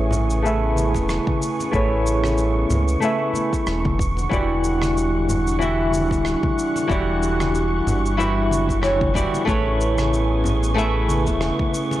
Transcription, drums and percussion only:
0.11 low conga, cabasa
0.30 cabasa
0.46 cabasa
0.76 high conga, cabasa
0.94 kick, muted conga, cabasa
1.09 cross-stick, cabasa
1.27 kick, high conga
1.42 cabasa
1.60 muted conga, cabasa
1.73 kick, cabasa
2.07 cabasa
2.24 cross-stick, high conga, cabasa
2.38 cabasa
2.70 low conga, cabasa
2.88 cabasa
3.02 cabasa
3.34 high conga, cabasa
3.53 kick, cabasa
3.67 cross-stick, cabasa
3.85 kick, high conga
3.99 kick, cabasa
4.17 muted conga, cabasa
4.31 kick, cabasa
4.64 cabasa
4.82 cross-stick, high conga, cabasa
4.98 cabasa
5.29 low conga, cabasa
5.47 cabasa
5.62 cabasa
5.92 high conga, cabasa
6.11 kick, muted conga, cabasa
6.25 cross-stick, cabasa
6.43 kick, high conga
6.59 cabasa
6.76 muted conga, cabasa
6.90 kick, cabasa
7.23 cabasa
7.40 cross-stick, high conga, cabasa
7.55 cabasa
7.87 low conga, cabasa
8.06 cabasa
8.20 cabasa
8.51 high conga, cabasa
8.69 kick, cabasa
8.83 cross-stick, cabasa
9.01 kick, high conga
9.15 kick, cabasa
9.34 muted conga, cabasa
9.48 kick, cabasa
9.81 cabasa
9.98 cross-stick, high conga, cabasa
10.14 cabasa
10.44 low conga, cabasa
10.63 cabasa
10.79 cabasa
11.09 high conga, cabasa
11.27 kick, muted conga, cabasa
11.41 cross-stick, cabasa
11.59 kick, high conga
11.74 cabasa
11.91 muted conga, cabasa

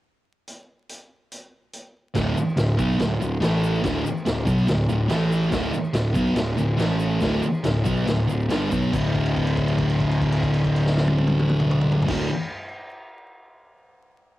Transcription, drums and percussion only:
0.47 closed hi-hat
0.89 closed hi-hat
1.32 closed hi-hat
1.73 closed hi-hat
2.15 kick, snare, crash, shaker
2.37 shaker
2.49 shaker
2.57 snare, crash, shaker
2.79 kick, shaker
2.91 shaker
3.00 snare, crash, shaker
3.22 shaker
3.42 snare, crash, shaker
3.64 shaker
3.75 shaker
3.84 kick, snare, crash, shaker
4.06 shaker
4.17 shaker
4.26 snare, crash, shaker
4.47 kick, shaker
4.58 shaker
4.68 snare, crash, shaker
4.89 shaker
5.10 snare, crash, shaker
5.32 shaker
5.43 shaker
5.52 kick, snare, crash, shaker
5.74 shaker
5.84 shaker
5.94 snare, crash, shaker
6.15 kick, shaker
6.26 shaker
6.36 snare, crash, shaker
6.58 shaker
6.79 snare, crash, shaker
7.00 shaker
7.10 shaker
7.20 kick, snare, crash, shaker
7.42 shaker
7.54 shaker
7.64 snare, crash, shaker
7.85 kick, shaker
7.97 shaker
8.07 snare, crash, shaker
8.29 shaker
8.40 shaker
8.50 snare, crash, shaker
8.72 kick, shaker
8.82 shaker
8.93 kick, crash, shaker
9.15 kick, crash
9.26 crash
9.36 kick, crash
9.47 crash
9.57 kick, crash
9.68 crash
9.78 kick, crash
9.90 crash
10.00 kick, crash
10.11 crash
10.22 kick, crash
10.32 crash
10.43 kick, crash
10.54 crash
10.64 kick, crash
10.76 crash
10.86 snare
10.97 snare
11.08 high tom
11.18 high tom
11.27 high tom
11.39 mid tom
11.49 mid tom
11.60 mid tom
11.71 mid tom
11.81 mid tom
11.92 floor tom
12.02 floor tom
12.08 kick, snare, crash

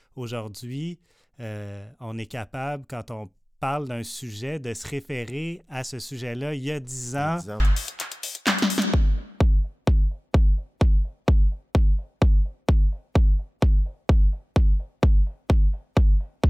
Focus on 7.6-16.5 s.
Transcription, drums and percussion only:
7.65 closed hi-hat
7.76 open hi-hat
7.88 closed hi-hat
8.00 clap, closed hi-hat
8.12 closed hi-hat
8.23 open hi-hat
8.35 closed hi-hat
8.47 snare, clap, closed hi-hat
8.58 snare, closed hi-hat
8.70 open hi-hat
8.78 snare, closed hi-hat
8.94 kick
9.17 open hi-hat
9.40 kick
9.64 open hi-hat
9.87 kick
10.11 open hi-hat
10.34 kick
10.58 open hi-hat
10.81 kick
11.04 open hi-hat
11.28 kick
11.51 open hi-hat
11.75 kick
11.98 open hi-hat
12.22 kick
12.45 open hi-hat
12.69 kick
12.92 open hi-hat
13.15 kick
13.39 open hi-hat
13.62 kick
13.86 open hi-hat
14.09 kick
14.33 open hi-hat
14.56 kick
14.79 open hi-hat
15.03 kick
15.26 open hi-hat
15.50 kick
15.73 open hi-hat
15.97 kick
16.20 open hi-hat
16.44 kick

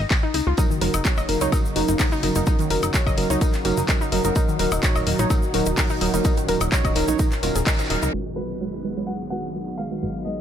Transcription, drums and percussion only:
0.11 kick, snare, clap, tambourine
0.34 open hi-hat, tambourine
0.57 kick, closed hi-hat, tambourine, shaker
0.71 shaker
0.81 snare, open hi-hat, tambourine
0.94 closed hi-hat, high woodblock, shaker
1.05 kick, snare, clap, closed hi-hat, tambourine, shaker
1.17 snare, high woodblock, shaker
1.29 open hi-hat, tambourine
1.41 closed hi-hat, shaker
1.52 kick, closed hi-hat, tambourine, high woodblock, shaker
1.65 shaker
1.76 open hi-hat, tambourine
1.88 closed hi-hat, shaker
1.99 kick, snare, clap, closed hi-hat, open hi-hat, shaker
2.12 shaker
2.23 open hi-hat, tambourine
2.35 closed hi-hat, shaker
2.47 kick, closed hi-hat, tambourine, shaker
2.59 closed hi-hat, shaker
2.70 open hi-hat, tambourine
2.83 closed hi-hat, high woodblock, shaker
2.94 kick, snare, clap, closed hi-hat, tambourine, shaker
3.07 kick, high woodblock, shaker
3.17 open hi-hat, tambourine
3.30 closed hi-hat, shaker
3.41 kick, closed hi-hat, tambourine, shaker
3.53 snare, clap, closed hi-hat, shaker
3.65 snare, open hi-hat, tambourine
3.77 snare, closed hi-hat, shaker
3.89 kick, snare, clap, closed hi-hat, tambourine, shaker
4.01 shaker
4.12 open hi-hat, tambourine
4.24 closed hi-hat, shaker
4.35 kick, closed hi-hat, tambourine, shaker
4.48 shaker
4.59 snare, open hi-hat, tambourine
4.72 closed hi-hat, high woodblock, shaker
4.83 kick, snare, clap, closed hi-hat, tambourine, shaker
4.95 snare, high woodblock, shaker
5.07 open hi-hat, tambourine
5.19 closed hi-hat, shaker
5.30 kick, closed hi-hat, tambourine, high woodblock, shaker
5.42 shaker
5.54 open hi-hat, tambourine
5.66 closed hi-hat, shaker
5.78 kick, snare, clap, closed hi-hat, open hi-hat, shaker
5.90 shaker
6.01 open hi-hat, tambourine
6.14 closed hi-hat, shaker
6.24 kick, closed hi-hat, tambourine, shaker
6.37 closed hi-hat, shaker
6.49 open hi-hat, tambourine
6.60 closed hi-hat, high woodblock, shaker
6.72 kick, snare, clap, closed hi-hat, tambourine, shaker
6.85 kick, closed hi-hat, high woodblock, shaker
6.95 snare, open hi-hat, tambourine
7.08 closed hi-hat, shaker
7.19 kick, closed hi-hat, tambourine, shaker
7.32 snare, clap, closed hi-hat, shaker
7.43 snare, open hi-hat, tambourine
7.55 snare, closed hi-hat, shaker
7.66 kick, snare, clap, closed hi-hat, tambourine, shaker
7.73 snare, tambourine
7.79 snare, closed hi-hat, tambourine, shaker
7.84 snare, tambourine
7.90 open hi-hat, tambourine
8.03 closed hi-hat, shaker
8.85 open hi-hat
9.32 open hi-hat

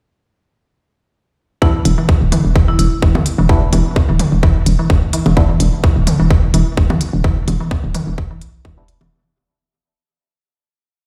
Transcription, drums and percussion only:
1.62 kick
1.85 open hi-hat
2.09 kick
2.32 open hi-hat, mid tom
2.56 kick
2.79 open hi-hat
3.02 kick
3.15 mid tom, low bongo
3.26 open hi-hat
3.49 kick
3.73 open hi-hat, low bongo
3.96 kick, low bongo
4.19 open hi-hat, mid tom
4.43 kick
4.66 open hi-hat
4.90 kick
5.13 open hi-hat
5.26 low bongo
5.37 kick
5.60 open hi-hat
5.84 kick
6.07 open hi-hat, mid tom
6.31 kick
6.54 open hi-hat
6.77 kick
6.90 mid tom, low bongo
7.01 open hi-hat
7.24 kick
7.48 open hi-hat, low bongo
7.71 kick, low bongo
7.95 open hi-hat, mid tom
8.18 kick
8.41 open hi-hat
8.65 kick
8.88 open hi-hat
9.01 low bongo

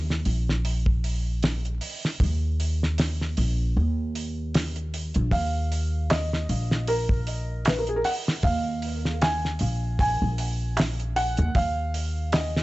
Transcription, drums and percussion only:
0.10 snare
0.25 open hi-hat
0.49 snare
0.65 open hi-hat
0.86 kick
1.04 open hi-hat
1.43 snare, open hi-hat
1.65 closed hi-hat
1.81 open hi-hat
2.05 snare
2.20 kick, open hi-hat
2.60 open hi-hat
2.83 snare
2.98 snare, open hi-hat
3.21 snare
3.37 open hi-hat
4.15 open hi-hat
4.54 snare, open hi-hat
4.76 closed hi-hat
4.94 open hi-hat
5.14 closed hi-hat
5.31 kick, open hi-hat
5.72 open hi-hat
6.10 snare, open hi-hat, darbuka tek
6.33 snare
6.49 open hi-hat
6.71 snare
6.88 open hi-hat
7.09 kick
7.27 open hi-hat
7.65 snare, open hi-hat, darbuka tek
7.87 closed hi-hat
8.04 open hi-hat
8.28 snare
8.43 kick, open hi-hat
8.82 open hi-hat
9.05 snare
9.22 snare, open hi-hat, darbuka tek
9.45 snare
9.59 open hi-hat
9.99 kick, open hi-hat
10.38 open hi-hat
10.77 snare, open hi-hat, darbuka tek
11.00 closed hi-hat
11.16 open hi-hat
11.37 closed hi-hat
11.55 kick, open hi-hat
11.94 open hi-hat
12.32 snare, open hi-hat, darbuka tek
12.57 snare

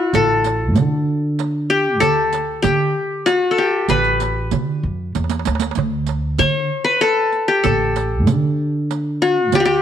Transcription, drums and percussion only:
0.14 riq, darbuka dum
0.31 darbuka ka
0.44 riq, darbuka tek
0.76 riq, darbuka dum
1.39 riq, darbuka tek
1.70 riq, darbuka ka
2.01 riq, darbuka dum
2.33 riq, darbuka tek
2.64 riq, darbuka dum
3.27 riq, darbuka tek
3.57 riq, darbuka ka
3.89 riq, darbuka dum
4.04 riq, darbuka ka
4.20 riq, darbuka tek
4.51 riq, darbuka dum
5.15 riq, darbuka tek
5.24 darbuka ka
5.30 riq, darbuka tek
5.39 darbuka ka
5.45 riq, darbuka tek
5.55 darbuka ka
5.60 riq, darbuka tek
5.71 riq, darbuka ka
5.79 darbuka dum
5.94 darbuka ka
6.07 riq, darbuka tek
6.38 riq, darbuka dum
7.01 riq, darbuka tek
7.32 riq, darbuka ka
7.64 riq, darbuka dum
7.81 darbuka ka
7.96 riq, darbuka tek
8.27 riq, darbuka dum
8.91 riq, darbuka tek
9.22 riq, darbuka ka
9.52 riq, darbuka dum
9.70 darbuka ka

